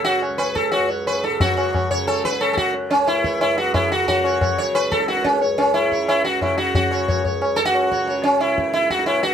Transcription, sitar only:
\new Staff \with { instrumentName = "Sitar" } { \time 4/4 \tempo 4 = 180 << { r8 cis''8 r4. cis''8 r4 | cis''8 cis''8 cis''8 r2 r8 | r4. cis''8 r2 | r8 cis''8 cis''8 r2 r8 |
cis''8 r4 cis''8 r2 | r8 cis''8 cis''8 cis''8 cis''8 r4 cis''8 | cis''8 r2. r8 | } \\ { fis'8 r8 b'8 a'8 fis'8 r8 b'8 a'8 | fis'4. cis''8 a'8 b'8 a'16. a'32 fis'8 | r8 cis'8 e'4 e'8 fis'8 e'8 fis'8 | fis'4. cis''8 b'8 a'8 fis'8 cis'8 |
r8 cis'8 e'4 e'8 fis'8 e'8 fis'8 | fis'4. r4 a'16 fis'4~ fis'16~ | fis'16 r16 cis'8 e'4 e'8 fis'8 e'8 fis'8 | } >> }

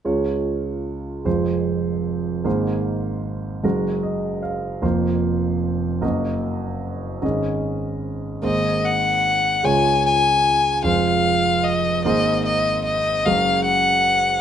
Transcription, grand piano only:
<<
  \new Staff \with { instrumentName = "Grand piano" } { \time 6/8 \key des \major \tempo 4. = 50 << { r2. | r2 ees''8 f''8 | r2. | r2. |
r2. | r2. | } \\ { <aes f' des''>4. <aes f' c''>4. | <bes aes' c''>4. <aes ges' bes'>4. | <bes f' c''>4. <bes ges' ees''>4. | <des' aes' ees''>4. <bes aes' c''>4. |
<aes f' des''>4 r8 <aes f' c''>4 r8 | <bes aes' c''>4 r8 <aes ges' bes'>4 r8 | } >> }
  \new Staff \with { instrumentName = "Grand piano" } { \clef bass \time 6/8 \key des \major <des, des>4. <f,, f,>4. | <aes,, aes,>4. <ges,, ges,>4. | <f,, f,>4. <ges,, ges,>4. | <aes,, aes,>4. <aes,, aes,>4. |
<des, des>4. <f,, f,>4. | <aes,, aes,>4. <ges,, ges,>4. | }
>>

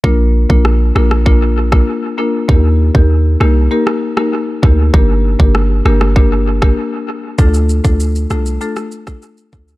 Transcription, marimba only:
\new Staff \with { instrumentName = "Marimba" } { \time 4/4 \key bes \major \tempo 4 = 98 <bes d' f' bes'>8. <bes d' f' bes'>8. <bes d' f' bes'>8 <bes d' f' bes'>8. <bes d' f' bes'>16 r8 <bes d' f' bes'>16 r16 | <bes ees' g' bes'>8. <bes ees' g' bes'>8. <bes ees' g' bes'>8 <bes ees' g' bes'>8. <bes ees' g' bes'>16 r8 <bes ees' g' bes'>16 r16 | <bes d' g' bes'>8. <bes d' g' bes'>8. <bes d' g' bes'>8 <bes d' g' bes'>8. <bes d' g' bes'>16 r4 | <a d' f' a'>8. <a d' f' a'>8. <a d' f' a'>8 <a d' f' a'>8. <a d' f' a'>16 r8 <a d' f' a'>16 r16 | }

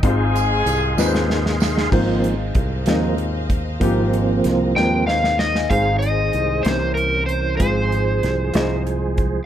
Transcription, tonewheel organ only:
\new Staff \with { instrumentName = "Tonewheel organ" } { \time 6/8 \key aes \major \tempo 4. = 63 <aes' ees'' f'' c'''>2. | <f bes c'>8 r4 <f bes c'>8 r4 | <f bes c'>4. <f bes c'>8 r4 | <ees aes aes' c''>4. <e des' bes'>4. |
<f aes aes'>2. | }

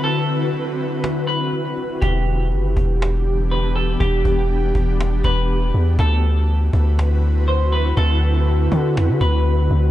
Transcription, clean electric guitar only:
\new Staff \with { instrumentName = "Clean electric guitar" } { \time 4/4 \key d \mixolydian \tempo 4 = 121 a'2~ a'8 b'4. | g'2. b'8 a'8 | g'2~ g'8 b'4. | a'2. c''8 b'8 |
a'2~ a'8 b'4. | }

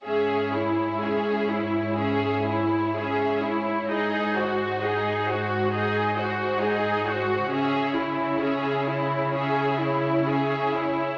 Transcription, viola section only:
\new Staff \with { instrumentName = "Viola section" } { \time 4/4 \key cis \minor \tempo 4 = 64 cis'8 e'8 cis'8 e'8 cis'8 e'8 cis'8 e'8 | dis'8 fis'8 dis'8 fis'8 dis'8 fis'8 dis'8 fis'8 | cis'8 e'8 cis'8 e'8 cis'8 e'8 cis'8 e'8 | }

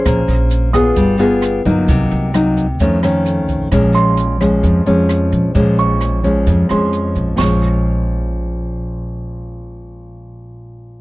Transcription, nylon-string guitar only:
\new Staff \with { instrumentName = "Nylon-string guitar" } { \clef bass \time 4/4 \key bes \minor \tempo 4 = 131 << { <des' aes' c''>4. <ces' f' aes'>4 <b f' aes'>4 <ges bes ees'>8~ | <ges bes ees'>4 <ges bes ees'>8 r8 <ees a cis'>8 <ees a cis'>4. | <f aes des'>4. <f aes des'>4 <f aes des'>4. | <f aes des'>4. <f aes des'>4 <f aes des'>4. |
<bes, f aes des'>1~ | <bes, f aes des'>1 | } \\ { bes2 g2 | c2 f,2 | bes,2 f,2 | bes,2 f,2 |
r1 | r1 | } >> }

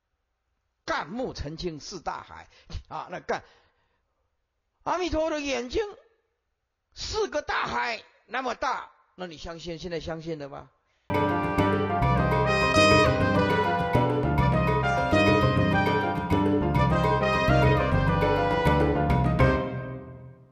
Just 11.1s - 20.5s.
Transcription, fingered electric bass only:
\new Staff \with { instrumentName = "Fingered electric bass" } { \clef bass \time 4/4 \key c \minor \tempo 4 = 203 g,4. g,4. c,4~ | c,4. g,4. g,4~ | g,4. b,4 d,8 c,4~ | c,4. g,4. g,4~ |
g,4. g,4 d,8 c,4~ | c,4. c,4. g,,4~ | g,,4. d,4 d,8 c,4 | c,8 r2. r8 | }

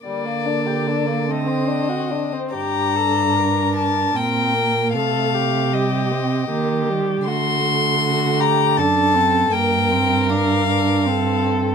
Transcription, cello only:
\new Staff \with { instrumentName = "Cello" } { \clef bass \time 3/4 \key g \minor \tempo 4 = 78 d2~ d8. r16 | g,2 bes,4 | c2 ees4 | d2 fis,4 |
g,2. | }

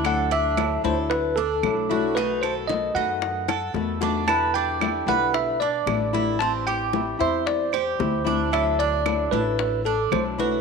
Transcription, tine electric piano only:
\new Staff \with { instrumentName = "Tine electric piano" } { \time 4/4 \key d \mixolydian \tempo 4 = 113 fis''8 e''4 c''8 b'8 a'4. | b'8 c''8 dis''8 fis''4. r4 | a''8 g''4 fis''8 e''8 d''4. | a''8 g''4 e''8 d''8 c''4. |
e''8 d''4 b'4 a'8 c''8 b'8 | }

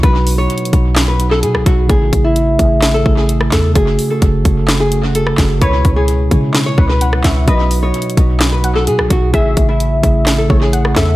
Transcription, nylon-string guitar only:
\new Staff \with { instrumentName = "Nylon-string guitar" } { \time 4/4 \key b \mixolydian \tempo 4 = 129 b'8. cis''4. b'8 a'16 gis'8 fis'8 | gis'8. e'4. a'8 gis'8. a'8 | gis'8. a'4. gis'8 fis'16 a'4 | b'8. gis'4. cis''8 b'8. cis''8 |
b'8. cis''4. b'8 a'16 gis'8 fis'8 | gis'8. e'4. a'8 gis'8. a'8 | }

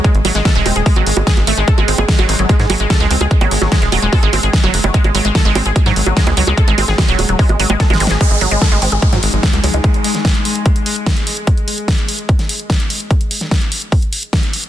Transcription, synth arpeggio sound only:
\new Staff \with { instrumentName = "Synth arpeggio sound" } { \clef bass \time 4/4 \tempo 4 = 147 gis16 r16 fis16 gis16 a'16 gis16 bis16 gis'16 gis16 fis16 r8 gis'16 r16 a16 gis16 | a'16 gis16 bis16 gis'16 r16 fis16 r16 fis16 gis16 gis16 fis16 gis16 a'16 gis16 bis16 gis'16 | r16 fis16 r16 fis16 gis16 gis16 fis16 gis16 a'16 gis16 bis16 gis'16 r16 fis16 r16 fis16 | gis16 gis16 fis16 gis16 a'16 gis16 bis16 gis'16 r16 fis16 r16 fis16 gis16 gis16 fis16 gis16 |
a'16 gis16 bis16 gis'16 r16 fis16 r16 fis16 gis16 gis16 fis16 gis16 a'16 gis16 bis16 gis'16 | gis16 gis16 fis16 gis16 a'16 gis16 bis16 gis'16 r16 fis16 r16 fis16 gis16 gis16 fis16 gis16 | r1 | r1 |
r1 | }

